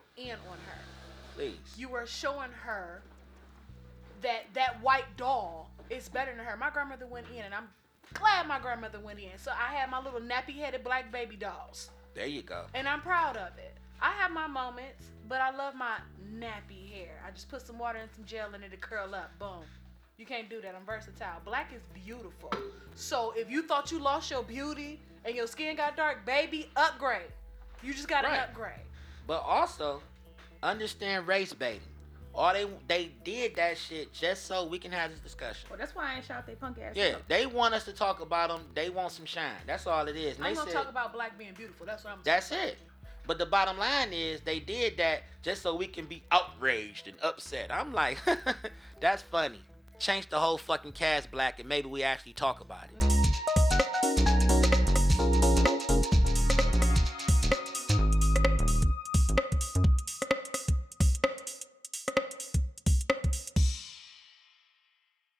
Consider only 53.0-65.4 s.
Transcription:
Already playing: A#5
53.01 C#2, closed hi-hat, shekere
53.10 open hi-hat
53.24 F#1, kick, closed hi-hat, shekere
53.33 shekere
53.47 D#5, closed hi-hat, shekere
53.56 D#5, kick, cross-stick, open hi-hat
53.71 F#1 F#5, closed hi-hat, shekere
53.80 cross-stick, shekere
53.94 F#5, shekere
54.03 C#4 D#4 F#4 A#4, open hi-hat
54.17 B1, closed hi-hat, shekere
54.26 B1 G#5, shekere
54.40 G#5, closed hi-hat, shekere
54.49 C#4 D#4 F#4 A#4, open hi-hat
54.63 cross-stick, closed hi-hat, shekere
54.72 cross-stick, shekere
54.87 F#1, closed hi-hat, shekere
54.96 cross-stick, open hi-hat
55.10 B1, kick, open hi-hat, shekere
55.19 C#4 F4 G#4 A#4, shekere
55.33 closed hi-hat, shekere
55.42 A#1 C#4 F4 G#4 A#4, open hi-hat
55.57 A#1, closed hi-hat, shekere
55.65 C#4 F4 G#4 A#4, cross-stick, shekere
55.80 closed hi-hat, shekere
55.89 F1 C#4 F4 G#4 A#4, open hi-hat
56.03 closed hi-hat, shekere
56.12 D#1 C#4 D#6, kick, shekere
56.26 closed hi-hat, shekere
56.35 open hi-hat
56.50 cross-stick, closed hi-hat, shekere
56.55 D#5, cross-stick, shekere
56.63 F#4
56.73 A#1, closed hi-hat, shekere
56.82 cross-stick, open hi-hat
56.86 F5
56.96 D#1, kick, closed hi-hat, shekere
57.05 shekere
57.19 closed hi-hat, shekere
57.28 kick, cross-stick, open hi-hat
57.43 D#1, closed hi-hat, shekere
57.52 cross-stick, shekere
57.66 closed hi-hat, shekere
57.75 B3, open hi-hat
57.88 G#2 G#4 A#4 F#5, closed hi-hat, shekere
57.98 G#1
58.13 closed hi-hat
58.21 open hi-hat
58.36 cross-stick, closed hi-hat
58.45 cross-stick
58.59 D#1, closed hi-hat
58.68 open hi-hat
58.82 G#1, kick, closed hi-hat
59.05 closed hi-hat
59.14 kick, open hi-hat
59.29 G#1, closed hi-hat
59.38 cross-stick
59.52 kick, closed hi-hat
59.61 open hi-hat
59.75 F#2, closed hi-hat
59.84 kick
59.99 closed hi-hat
60.07 open hi-hat
60.22 cross-stick, closed hi-hat
60.31 cross-stick
60.45 closed hi-hat
60.54 cross-stick, open hi-hat
60.68 kick, closed hi-hat
60.92 closed hi-hat
61.00 kick, cross-stick, open hi-hat
61.15 closed hi-hat
61.24 cross-stick
61.38 closed hi-hat
61.47 open hi-hat
61.61 closed hi-hat
61.85 closed hi-hat
61.94 open hi-hat
62.08 cross-stick, closed hi-hat
62.17 cross-stick
62.31 closed hi-hat
62.40 open hi-hat
62.54 kick, closed hi-hat
62.78 closed hi-hat
62.86 kick, open hi-hat
63.01 closed hi-hat
63.10 cross-stick
63.24 kick, closed hi-hat
63.33 open hi-hat
63.47 closed hi-hat
63.56 kick, crash

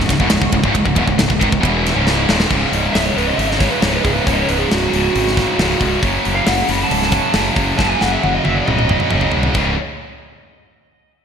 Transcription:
Already playing: C#3 G#3 E4 F#4
0.00 C#2 G#2, snare
0.09 C#1 C#2 G#2, kick, snare, ride
0.20 E1 E2 B2, kick
0.30 C#1 C#2 G#2, snare, ride
0.42 C#1 C#2 G#2, kick
0.52 C#1 C#2 G#2, kick, ride
0.64 C#1 C#2 G#2, kick
0.74 C#1 C#2 G#2, kick, ride
0.85 C#1 C#2 G#2, kick
0.95 E1 E2 B2, kick, ride
1.06 C#1 C#2 G#2, kick
1.18 C#1 C#2 G#2, snare, ride
1.28 C#1 C#2 G#2, kick
1.39 G#1 G#2 D#3, kick, ride
1.50 C#1 C#2 G#2, kick
1.60 E1 E2 B2 E3, kick
1.65 ride
1.86 snare, ride
1.94 C#1 C#2 G#2 C#3
2.07 snare
2.27 D#1 D#2 A#2 D#3, snare
2.40 snare
2.48 C#1 C#2 G#2 C#3, kick, crash
2.72 C#1, open hi-hat
2.93 C#1 E5, snare, open hi-hat
3.05 C#5
3.15 C#1 C#2 G#2 C#3 B4, open hi-hat
3.28 D#5
3.37 G#1 E5, open hi-hat
3.49 D#5, snare
3.58 C#2 G#2 C#3 C#5, kick, snare, open hi-hat
3.70 B4
3.80 C#1 C#2 G#2 C#3 C#5, snare, open hi-hat
3.94 B4
4.03 C#1 G#4, kick, open hi-hat
4.13 B4
4.23 C#2 G#2 C#3 C#5, kick
4.28 C#1, open hi-hat
4.33 D#5
4.40 C#5
4.48 C#1 B4, open hi-hat
4.59 G#4
4.70 C#1 F#4, snare, open hi-hat
4.89 C#1 C#2 G#2 C#3, open hi-hat
5.16 G#1, open hi-hat
5.28 snare
5.35 C#2 G#2 C#3, kick, snare, open hi-hat
5.57 C#1 C#2 G#2 C#3, snare, open hi-hat
5.81 C#1, kick, open hi-hat
6.02 F#1 F#2 C#3 F#3, kick, open hi-hat
6.25 F#1, open hi-hat
6.35 F5
6.47 F#1 F#5, snare, open hi-hat
6.67 F#1 F#2 C#3 F#3 B5, open hi-hat
6.83 A5
6.91 C#1, open hi-hat
7.02 snare
7.12 C#3 F#3, kick, snare, open hi-hat
7.17 F#2
7.33 F#1 F#2 C#3 F#3, snare, open hi-hat
7.56 F#1, kick, open hi-hat
7.77 F#1 F#2 C#3 F#3 A5, kick, snare
7.88 G#5
8.01 F#1 F#5, snare
8.12 E5
8.22 F#1 F#5, high tom
8.34 D#5
8.44 F#1 F#2 C#3 F#3 E5, high tom
8.55 D5
8.66 C#1 D#5, mid tom
8.79 mid tom
8.89 F#2 C#3 F#3, mid tom
9.00 mid tom
9.10 F#1 F#2 C#3 F#3, mid tom
9.21 floor tom
9.32 floor tom
9.36 C2
9.43 floor tom
9.54 C#1 C#2 G#2 C#3, kick, crash

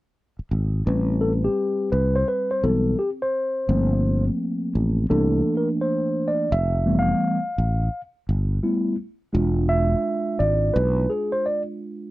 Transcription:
0.39 muted fretless electric bass stroke
0.51 G#1
0.86 A1 G3 C4 B4
1.21 A4
1.44 G4
1.92 C2 B4
2.16 C5
2.28 B4
2.51 C5
2.63 B1 E3 G3 B3 A4
2.99 G4
3.22 C5
3.68 G1 F3 A3 A#3 C4
4.75 A1
5.10 C2 E3 A3 A#3 D4 A4
5.57 A#4
5.81 C5
6.28 D5
6.52 F1 E5
6.86 E3 G3 A3 B3
6.99 F5
7.58 A1
8.29 G1
8.63 G3 A3 B3 E4
9.33 E1 G#3 D4 F4
9.69 E5
10.39 G#1 D5
10.74 B1 B4
11.10 G#4
11.32 C5
11.46 D5

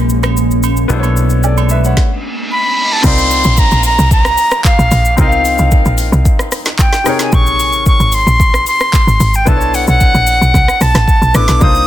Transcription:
Already playing: A#1 G#3 A#3 C#4 D#4 G#4 C5
0.10 shaker
0.23 cross-stick, high agogo, shaker
0.37 shaker
0.51 shaker
0.63 high agogo, shaker
0.77 shaker
0.88 B1 B3 D4 E4 A4, shaker
0.93 C5
0.99 C#5, high agogo
1.04 shaker
1.17 shaker
1.30 shaker
1.43 A4 D5, low woodblock, shaker
1.57 high agogo, shaker
1.69 B4 E5, shaker
1.84 C#5 F#5, shaker
1.97 kick, snare, reverse cymbal
2.52 B5
2.93 A5
3.02 C2 C4 D#4 F4 A#4 C6, kick, crash, downlifter, shaker
3.07 D5
3.18 shaker
3.31 open hi-hat, shaker
3.44 A#1, shaker
3.57 A#5, kick, shaker
3.71 A#1, shaker
3.84 A#5, open hi-hat, shaker
3.99 C2, shaker
4.11 A#5, kick, shaker
4.25 cross-stick, shaker
4.38 open hi-hat, shaker
4.51 cross-stick, shaker
4.65 F5, kick, clap, shaker
4.79 A#1, shaker
4.91 A#1, open hi-hat, shaker
5.05 shaker
5.17 C2 C4 D#4 F4 A#4 F5, kick, shaker
5.21 D#5
5.28 F5, shaker
5.45 open hi-hat, shaker
5.58 C2, shaker
5.71 kick, shaker
5.85 A#1, shaker
5.98 open hi-hat, shaker
6.12 C2, shaker
6.25 kick, shaker
6.39 cross-stick, shaker
6.52 cross-stick, open hi-hat, shaker
6.65 snare, shaker
6.79 G5, kick, clap, shaker
6.93 snare, shaker
7.04 C3 D#4 G#4 A#4, cross-stick, open hi-hat, shaker
7.09 C#5
7.19 G#5, snare, shaker
7.32 A#1 C#6, kick, shaker
7.46 shaker
7.60 open hi-hat, shaker
7.73 G#1, shaker
7.86 C#6, kick, shaker
8.00 G#1, shaker
8.12 C6, open hi-hat, shaker
8.27 A#1, shaker
8.40 kick, shaker
8.54 cross-stick, shaker
8.67 C6, open hi-hat, shaker
8.80 cross-stick, shaker
8.93 kick, clap, shaker
9.07 G#1, shaker
9.20 G#1, open hi-hat, shaker
9.34 G5, shaker
9.45 B1 B3 D4 E4 A4 A5, kick, shaker
9.50 B4
9.57 C#5
9.61 shaker
9.74 F#5, open hi-hat, shaker
9.87 B1 F#5, shaker
10.01 kick, shaker
10.15 A#1, shaker
10.27 open hi-hat, shaker
10.41 B1, shaker
10.54 C2, kick, shaker
10.68 cross-stick, shaker
10.81 B1 A5, cross-stick, open hi-hat, shaker
10.95 A1, cross-stick, snare, shaker
11.08 kick, shaker
11.22 B1, shaker
11.34 A1 B3 D4 E4 A4 B4 D6, cross-stick, open hi-hat, shaker
11.48 B1, snare, shaker
11.59 C2 A#3 D4 D#4 F4 D#6, kick, shaker
11.64 C5
11.75 shaker

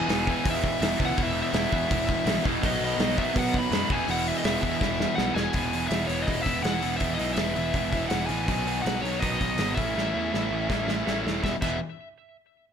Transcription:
Already playing: E2 B2 E3 G#5
0.07 E1 E2 B2 E3 G#3 B3 E4, snare, open hi-hat
0.26 E2 B2 E3 G#3 B3 E4, kick
0.31 G#5
0.44 E2 B2 E3 G#3 B3 E4, kick, open hi-hat
0.50 E5
0.64 kick
0.81 E1 E2 B2 E3 G#3 B3 E4, snare, open hi-hat
0.98 C#2 E2 B2 E3 G#3 B3 E4, kick
1.05 F#5
1.17 E1 E2 B2 E3 G#3 B3 E4, kick, open hi-hat
1.23 E5
1.42 E5
1.53 E1 E2 B2 E3 G#3 B3 E4, snare, open hi-hat
1.71 E2 B2 E3 G#3 B3 E4, kick
1.88 E1 E2 B2 E3 G#3 B3 E4, kick, open hi-hat
2.09 kick
2.25 B1 E2 B2 E3 G#3 B3 E4, snare, open hi-hat
2.42 E1 E2 B2 E3 G#3 B3 E4, kick
2.47 E2 B2 E3
2.63 B1 B2 D#3 F#3 B3 D#4 D#5, kick, open hi-hat
2.81 B1 D#5
2.98 B1 B2 D#3 F#3 B3 D#4, snare, open hi-hat
3.17 B2 D#3 F#3 B3 D#4 E5, kick
3.36 B2 D#3 F#3 B3 D#4 F#5, kick, open hi-hat
3.54 kick
3.59 B5
3.71 F#2 B2 D#3 F#3 B3 D#4, snare, open hi-hat
3.88 E1 E2 B2 E3 B3 E4 G#5, kick
3.92 E3 G#3
4.08 E1 E2 B2 E3 G#3 B3 E4 F#5, open hi-hat
4.28 E5
4.38 D#5
4.44 E1 E2 B2 E3 G#3 B3 E4 E5, snare, open hi-hat
4.61 E2 B2 E3, kick
4.65 G#3 B3 E4
4.80 E1 E2 B2 E3 G#3 B3 E4, kick, snare
5.00 snare
5.15 B1 E2 B2 E3 G#3 F#5, snare
5.19 B2 E3 B3 E4
5.34 E1 E2 B2 E3 G#3 B3 E4 G#5, snare
5.53 E1 E2 B2 E3 G#3 B3 E4, kick, open hi-hat
5.73 E2 B2 E3 G#3 B3 E4, open hi-hat
5.88 E1 E2 B2 E5, open hi-hat
5.92 E3 G#3 B3 E4, snare
6.07 E1 E2 B2 E3 C#5, open hi-hat
6.11 G#3 B3 E4
6.22 D#5
6.27 E1 E2 B2 E3 G#3 B3 E4, kick, open hi-hat
6.41 E2 E5
6.46 E1 B2 E3 G#3 B3 E4, kick, open hi-hat
6.62 E1 E2 B2 E3 G#3 B3 E4 F#5, snare, open hi-hat
6.82 E1 E2 B2 E3 G#3 B3 E4, open hi-hat
6.97 E3 E5, kick, open hi-hat
7.01 E1 E2 B2 G#3 B3 E4
7.14 E2 E3 G#3 D#5
7.18 B1 B2 B3 E4, open hi-hat
7.34 E1 E2 B2 E3 G#3 E5, snare, open hi-hat
7.38 B3 E4
7.55 E1 E2 B2 E3 G#3 B3 E4, open hi-hat
7.74 E1 E2 B2 E3 G#3 B3 E4, kick, open hi-hat
7.92 E2 B2 E3 G#3 B3 E4, kick, open hi-hat
8.09 E1 E2 B2 E3 G#3 B3 E4 F#5, snare, open hi-hat
8.26 A1 E2 B2 E3 G#3 B3 E4 G#5, open hi-hat
8.48 B1 B2 D#3 F#3 B3 D#4, kick, open hi-hat
8.66 B2 D#3 F#3 B3 D#4, open hi-hat
8.82 B1 F#5
8.86 B2 D#3 F#3 B3 D#4, snare, open hi-hat
9.01 B1 B2 C#5
9.05 D#3 F#3 B3 D#4, open hi-hat
9.19 B1 D#5, kick, open hi-hat
9.24 B2 D#3 F#3 B3 D#4
9.41 B1 B2 D#3 F#3 B3 D#4, kick, open hi-hat
9.58 G#1 B2, snare, open hi-hat
9.62 D#3 F#3 B3 D#4
9.75 A1 A2 E3 A3 E5, kick, open hi-hat
9.79 C#4 E4
9.96 A1 A2 E3 A3 C#4 E4, snare
10.15 E2 A2 E3 A3 C#4 E4
10.34 A1 A2 E3 A3 C#4 E4, snare
10.51 A1 A2 E3 A3 C#4 E4
10.69 A1 A2 E3 A3 C#4 E4, kick, snare
10.88 A2 E3 A3 C#4 E4, snare
11.07 A1 A2 E3 A3 C#4 E4, snare
11.25 E1 A2 E3 A3 C#4 E4, snare
11.43 E1 E2 B2 E3 G#3 B3 E4 E5, kick, snare
11.62 E1 E2 B2 E3 G#3 B3 E4 E5, kick, crash

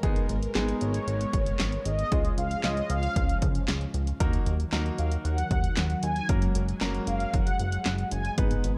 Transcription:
Already playing: G#3 A#4
0.03 G#1 G#3 B3 D#4 G#4, kick, closed hi-hat
0.16 closed hi-hat
0.29 G#1, closed hi-hat
0.43 closed hi-hat
0.55 G#1 G#3 B3 D#4 G#4, snare, clap, closed hi-hat
0.69 closed hi-hat
0.81 G#1 C#5, closed hi-hat
0.94 closed hi-hat
1.07 G#1, closed hi-hat
1.21 closed hi-hat
1.33 G#1, kick, closed hi-hat
1.46 closed hi-hat
1.59 G#1, snare, clap, closed hi-hat
1.72 closed hi-hat
1.85 G#1 D#5, closed hi-hat
1.99 closed hi-hat
2.12 C#2 F3 G#3 C#4 F4 G#4, kick, closed hi-hat
2.25 closed hi-hat
2.38 C#2 F5, closed hi-hat
2.51 closed hi-hat
2.64 C#2 G#3 C#4 F4 G#4 D#5, snare, clap, closed hi-hat
2.77 closed hi-hat
2.90 C#2 F5, closed hi-hat
3.03 closed hi-hat
3.16 C#2, kick, closed hi-hat
3.29 closed hi-hat
3.42 C#2, kick, closed hi-hat
3.55 closed hi-hat
3.68 C#2, snare, clap, closed hi-hat
3.81 closed hi-hat
3.94 C#2, closed hi-hat
4.07 closed hi-hat
4.20 D#2 D#3 F#3 A#3 D#4 F#4 A#4, kick, closed hi-hat
4.33 closed hi-hat
4.46 D#2, closed hi-hat
4.60 closed hi-hat
4.73 D#2 A#3 D#4 F#4 A#4, snare, clap, closed hi-hat
4.86 closed hi-hat
4.98 D#2 F5, closed hi-hat
5.11 closed hi-hat
5.25 D#2 F#5, closed hi-hat
5.38 closed hi-hat
5.51 D#2, kick, closed hi-hat
5.64 closed hi-hat
5.77 D#2, snare, clap, closed hi-hat
5.90 closed hi-hat
6.03 D#2 G#5, closed hi-hat
6.16 closed hi-hat
6.29 F#1 G#3 A#3 C#4 F#4 A#4, kick, closed hi-hat
6.42 closed hi-hat
6.55 F#1, closed hi-hat
6.68 closed hi-hat
6.81 F#1 A#3 C#4 F#4 A#4, snare, clap, closed hi-hat
6.94 closed hi-hat
7.07 F#1 F5, closed hi-hat
7.20 closed hi-hat
7.33 F#1 F#5, kick, closed hi-hat
7.47 closed hi-hat
7.59 F#1, closed hi-hat
7.72 closed hi-hat
7.86 F#1, snare, clap, closed hi-hat
7.98 closed hi-hat
8.11 F#1 G#5, closed hi-hat
8.25 closed hi-hat
8.38 G#1 B3 D#4 G#4 B4, kick, closed hi-hat
8.51 closed hi-hat
8.64 G#1, closed hi-hat

